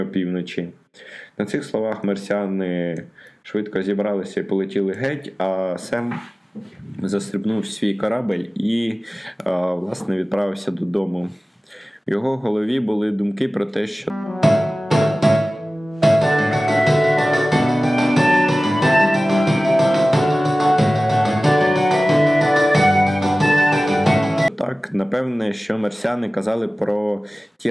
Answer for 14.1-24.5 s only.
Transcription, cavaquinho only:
14.43 A4 C#5 E5
14.90 A4 C#5 E5
15.23 A4 C#5 E5
16.02 A4 C#5 E5
16.21 D4 A4 F#5
16.52 D4 A4 C#5 F#5
16.68 D4 A4 C#5 F#5
17.03 A4 C#5 F#5
17.17 D4 A4 C#5 F#5
17.32 A4 C#5 F#5
17.51 D4 A4 B4 D5
17.68 A4 B4 D5
17.98 D4 A4 B4 D5
18.33 A4 B4 D5
18.47 D4 A4 B4 D5
18.63 A4 B4 D5
18.81 D4 G4 C5 E5
19.13 D4 G4 C5 E5
19.30 D4 G4 C5 E5
19.65 G4 C5 E5
19.79 D4 G4 C5 E5
19.94 G4 C5 E5
20.13 D4 A4 C#5 F#5
20.30 A4 C#5 F#5
20.60 D4 A4 C#5 F#5
20.94 A4 C#5 F#5
21.09 D4 A4 C#5 F#5
21.25 A4 C#5 F#5
21.43 D4 B4 D5 F#5
21.75 D4 B4 D5 F#5
21.90 D4 B4 D5 F#5
22.26 B4 D5 F#5
22.40 D4 B4 D5 F#5
22.55 B4 D5 F#5
22.74 D4 G4 B4 F#5
22.91 G4 B4 F#5
23.21 D4 G4 B4 F#5
23.57 G4 B4 F#5
23.71 D4 G4 B4 F#5
23.86 G4 B4 F#5
24.05 E4 A4 C#5 E5
24.36 E4 A4 C#5 E5

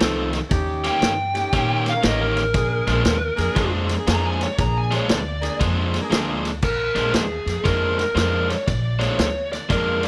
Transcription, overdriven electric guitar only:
0.00 F2 D#3 A3 C4
0.84 D#3 A#3 C#4 G4
1.53 D#3 A#3 C#4 G4
2.03 D#3 A#3 C#4 G4
2.87 A#2 F3 G#3 D4
3.55 A#2 F3 G#3 D4
4.07 A#2 F3 G#3 D4
4.91 A#2 F3 G#3 D4
5.60 A#2 F3 G#3 D4
6.10 A#2 F3 G#3 D4
6.95 A#2 F3 G#3 D4
7.64 A#2 F3 G#3 D4
8.15 A#2 F3 G#3 D4
8.99 A#2 F3 G#3 D4
9.69 A#2 F3 G#3 D4

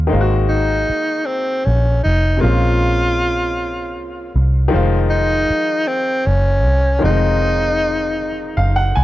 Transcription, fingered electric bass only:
Already playing: D#2
0.12 G#1
0.89 muted fingered electric bass stroke
1.67 A#1
2.05 F1
2.43 A#1
3.98 C2
4.36 C2
4.74 F1
5.50 muted fingered electric bass stroke
6.27 F#1
6.65 C2
7.04 F1
8.57 F#1
8.97 C2

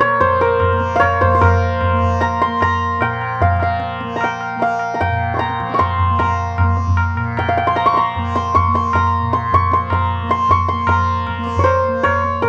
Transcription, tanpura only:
Already playing: A#2 F3 A#3
0.20 F3
0.72 A#3
1.25 A#3
1.41 F3
1.93 A#3
2.47 A#3
2.98 A#2
3.52 F3
4.03 A#3
4.56 A#3
5.07 A#2
5.59 F3
6.10 A#3
6.63 A#3
7.15 A#2
7.66 F3
8.18 A#3
8.68 A#3
9.20 A#2
9.73 F3
10.23 A#3
10.72 A#3
10.88 F3
11.38 A#3
11.88 A#3
12.40 A#2

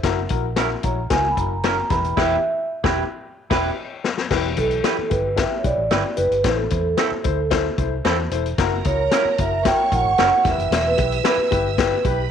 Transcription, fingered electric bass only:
0.03 F#1
0.30 A#1
0.84 A#1
1.11 C#2
1.37 F#1
1.90 E1
2.17 E1
2.84 E1
3.51 E1
4.30 E1
4.58 B1
4.98 muted fingered electric bass stroke
5.11 G1
5.64 B1
5.78 A1
5.91 G1
6.18 F#1
6.31 G1
6.44 A1
6.72 E2
7.11 muted fingered electric bass stroke
7.25 D2
7.78 C2
8.05 E2
8.31 E1
8.58 F#1
8.85 C#2
9.25 muted fingered electric bass stroke
9.39 F#1
9.92 A#1
10.05 G#1
10.18 F#1
10.45 E1
10.58 F#1
10.71 E1
10.98 B1
11.37 muted fingered electric bass stroke
11.52 G1
12.05 B1

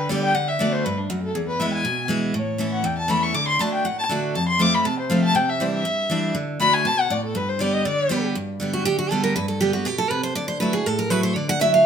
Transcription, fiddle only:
Already playing: B4
0.09 D5
0.23 G5
0.34 F#5
0.48 E5
0.60 D5
0.72 C5
0.84 B4
0.98 D4
1.10 F#4
1.23 A4
1.34 G#4
1.48 B4
1.60 E5
1.73 G#5
2.35 C#5
2.72 F#5
2.85 G5
2.98 A5
3.10 B5
3.23 C#6
3.34 D6
3.47 C6
3.60 A5
3.74 G5
3.85 F#5
3.99 A5
4.35 A5
4.48 C6
4.61 D6
4.74 B5
4.85 A5
4.99 C5
5.10 F5
5.24 A5
5.36 G5
5.49 E5
5.61 C5
5.73 E5
6.60 B5
6.73 G#5
6.86 A5
7.00 F#5
7.12 D5
7.25 A4
7.37 B4
7.49 C5
7.60 D5
7.73 D#5
7.86 D5

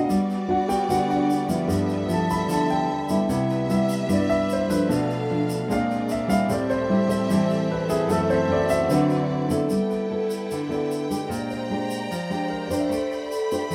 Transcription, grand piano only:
Already playing: F3 A3 D#4 D#5 F5
0.51 F#5
0.68 G3 B3 F#4 G5
0.91 F#5
1.10 F#5
1.68 G3 B3
2.13 A5
2.31 B5
2.52 A5
2.70 G5
3.29 C3 B3 E4
3.71 E5
4.13 D5
4.30 E5
4.53 C5
4.70 B4
4.88 B2 A3 D4
5.69 A#2 G#3 D4 F5
6.11 E5
6.29 F5
6.49 A2 G3 C4 D5
6.70 C5
7.08 A2 G3 C4
7.71 B4
7.90 G#4
8.09 F#2 E3 A3 A4
8.30 C5
8.52 D5
8.70 E5
8.88 D3 F#3 C4
9.90 B4
10.71 D5
11.50 C5
12.50 A#4
12.65 D5
12.79 E5

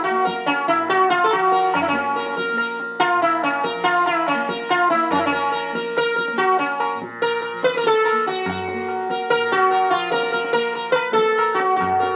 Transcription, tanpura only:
Already playing: A#2 F3 A#3
0.10 A#3
0.70 A#2
1.33 F3
1.91 A#3
2.53 A#3
3.11 A#2
3.74 F3
4.34 A#3
4.93 A#3
5.11 F3
5.72 A#3
6.32 A#3
6.94 A#2
7.53 F3
8.12 A#3
8.73 A#3
9.34 A#2
9.94 F3
10.53 A#3
11.11 A#3
11.74 A#2

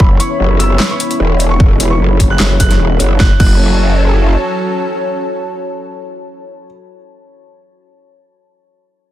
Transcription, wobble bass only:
0.00 F#1
0.40 F#1
1.20 E1
2.00 F#1
2.40 F#1
2.60 F#1
2.80 E1
3.00 F#1
3.20 F#1
3.40 F#1

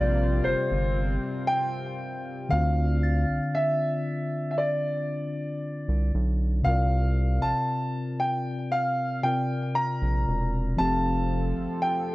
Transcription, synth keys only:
Already playing: C3 C4 F4 A#4 D5
2.49 D3 C4 D4
2.54 F4 D5
6.63 C3 C4 F4
6.68 A#4 D5
9.23 C3 C4 F4 A#4 D5
10.76 F3 C4 G4
10.82 A4 F5

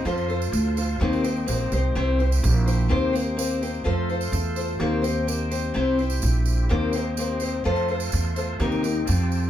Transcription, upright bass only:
0.05 F2
0.52 D2
1.01 D#2
1.48 A#1
1.72 C2
1.95 C2
2.43 A#1
2.91 D#2
3.86 F2
4.32 E2
4.80 D#2
5.75 C2
6.23 A#1
6.71 D#2
7.65 F2
8.13 E2
8.60 D#2
9.09 F2

